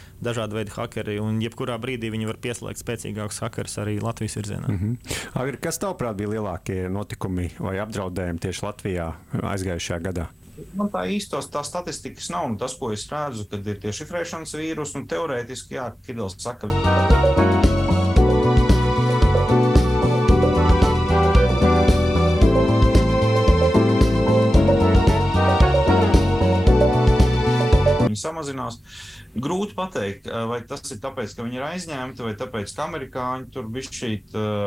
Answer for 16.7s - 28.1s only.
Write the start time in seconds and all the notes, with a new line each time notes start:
Already playing: G#3 A#3 C#4 E4 A#4 F#5 A#5 C#6 E6
16.70 muted clean electric guitar stroke, closed hi-hat
16.84 F#2 B3 D#4 G4, closed hi-hat
16.97 muted clean electric guitar stroke, closed hi-hat
17.09 C#2 E4 F#4 A#4, muted clean electric guitar stroke, kick, closed hi-hat, muted conga
17.23 A#3 E4 F#4 C#5, closed hi-hat
17.36 F#2 G#3 A#3 C#4 E4 F#4 C#5, closed hi-hat, muted conga, low conga
17.52 closed hi-hat
17.62 F#1 C#5 C#6, muted clean electric guitar stroke, kick, snare, tambourine, high conga
17.76 muted clean electric guitar stroke, closed hi-hat
17.88 F#2 A#3 E4 F#4 C#5, open hi-hat, high conga
18.02 muted clean electric guitar stroke, closed hi-hat
18.15 B1 A3 B3 D4 F#4 A4 B4 B5 D6, muted clean electric guitar stroke, kick, closed hi-hat, muted conga
18.29 A3 D4 F#4 B4, closed hi-hat
18.41 B2 A3 D4 F#4 D5, closed hi-hat
18.55 muted clean electric guitar stroke, kick, closed hi-hat
18.68 B1, muted clean electric guitar stroke, kick, snare, tambourine, high conga
18.82 muted clean electric guitar stroke, closed hi-hat
18.96 B2, open hi-hat
19.10 muted clean electric guitar stroke, closed hi-hat
19.22 F#1, muted clean electric guitar stroke, kick, closed hi-hat, muted conga, low conga
19.35 A3 D4 F#4 B4, closed hi-hat
19.48 B2 A3 B3 D4 F#4 A4 B4 A5, closed hi-hat, muted conga
19.62 muted clean electric guitar stroke, closed hi-hat
19.75 B1, muted clean electric guitar stroke, kick, snare, tambourine, high conga
19.89 muted clean electric guitar stroke, closed hi-hat
20.02 B2 A3 D4 F#4 B4, open hi-hat, high conga
20.16 muted clean electric guitar stroke, closed hi-hat
20.27 E1 G3 B3 D4 F#4 B4 B5 E6, muted clean electric guitar stroke, kick, closed hi-hat, muted conga
20.42 G3 D4 F#4 B4, closed hi-hat
20.55 E2 G3 D4 F#4 A4 D5, closed hi-hat
20.69 B3 G4 B4, kick, closed hi-hat
20.81 E1 D4 F#4 A4, muted clean electric guitar stroke, kick, snare, tambourine, high conga
20.95 muted clean electric guitar stroke, closed hi-hat
21.09 E2 B3 D4 G4, closed hi-hat
21.23 muted clean electric guitar stroke, closed hi-hat
21.35 B1 B3 G4 B4 D5 D6, muted clean electric guitar stroke, kick, closed hi-hat, muted conga
21.49 G3 D4 F#4 B4, closed hi-hat
21.61 E2 G3 B3 D4 F#4 G4 B4, closed hi-hat, muted conga, low conga
21.76 muted clean electric guitar stroke, closed hi-hat
21.88 E1, muted clean electric guitar stroke, kick, snare, tambourine, high conga
22.03 muted clean electric guitar stroke, closed hi-hat
22.15 E2 G3 D4 F#4 B4, open hi-hat, high conga
22.30 muted clean electric guitar stroke, closed hi-hat
22.41 A1 G3 A3 C4 E4 A4 C5 G5 C6, muted clean electric guitar stroke, kick, closed hi-hat, muted conga
22.55 A3 E4 G4 C5, closed hi-hat
22.68 A2 A3 E4 G4 D5, closed hi-hat
22.82 muted clean electric guitar stroke, kick, closed hi-hat
22.95 A1, muted clean electric guitar stroke, kick, snare, tambourine, high conga
23.09 muted clean electric guitar stroke, closed hi-hat
23.22 A2, closed hi-hat
23.36 muted clean electric guitar stroke, closed hi-hat
23.48 E2, muted clean electric guitar stroke, kick, closed hi-hat, muted conga, low conga
23.61 A3 E4 G4 C5, snare, closed hi-hat
23.74 A2 G3 A3 C4 E4 G4 C5, closed hi-hat, muted conga
23.88 muted clean electric guitar stroke, closed hi-hat
24.01 A1, muted clean electric guitar stroke, kick, snare, tambourine, high conga
24.14 muted clean electric guitar stroke, closed hi-hat
24.26 A2 A3 E4 G4 C5, open hi-hat, high conga
24.41 muted clean electric guitar stroke, closed hi-hat
24.53 F#1 G#3 A3 C#4 E4 A#4 F#5 A#5 C#6, muted clean electric guitar stroke, kick, closed hi-hat, muted conga
24.60 A#3
24.68 A#3 E4 F#4 C#5, closed hi-hat
24.80 F#2 A#3 C#4 E4 F#4 A4 D#5, closed hi-hat
24.95 E4 F#4 A#4, muted clean electric guitar stroke, kick, closed hi-hat
25.07 F#1 C#4 E4 A4, muted clean electric guitar stroke, kick, snare, tambourine, high conga
25.21 muted clean electric guitar stroke, closed hi-hat
25.34 F#2 B3 D#4 G4, closed hi-hat
25.48 muted clean electric guitar stroke, closed hi-hat
25.60 C#2 A#3 C#4 F#4, muted clean electric guitar stroke, kick, closed hi-hat, muted conga
25.74 A#3 E4 F#4 C#5, closed hi-hat
25.86 F#2 G#3 A#3 C#4 E4 F#4 A#4 C#5, closed hi-hat, muted conga, low conga
26.01 muted clean electric guitar stroke, closed hi-hat
26.14 F#1, muted clean electric guitar stroke, kick, snare, tambourine, high conga
26.28 muted clean electric guitar stroke, closed hi-hat
26.40 F#2 A#3 E4 F#4 C#5, open hi-hat, high conga
26.55 muted clean electric guitar stroke, closed hi-hat
26.66 B1 A3 B3 D4 F#4 A4 A5 B5 D6, muted clean electric guitar stroke, kick, closed hi-hat, muted conga
26.80 D4 F#4 A4 D5, closed hi-hat
26.93 B2 D4 F#4 A4 E5, closed hi-hat
27.07 muted clean electric guitar stroke, kick, closed hi-hat
27.19 B1, muted clean electric guitar stroke, kick, snare, tambourine, high conga
27.33 muted clean electric guitar stroke, closed hi-hat
27.46 B2, open hi-hat
27.60 muted clean electric guitar stroke, closed hi-hat
27.73 F#1, muted clean electric guitar stroke, kick, closed hi-hat, muted conga, low conga
27.86 D4 F#4 A4 D5, snare, closed hi-hat
27.98 B2 A3 B3 D4 F4 F#4 A4 D5, closed hi-hat, muted conga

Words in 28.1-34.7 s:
viņi samazinās. Grūti pateikt, vai tas ir tāpēc, ka viņi ir aizņemti, vai tāpēc, ka amerikāņi tur bišķīt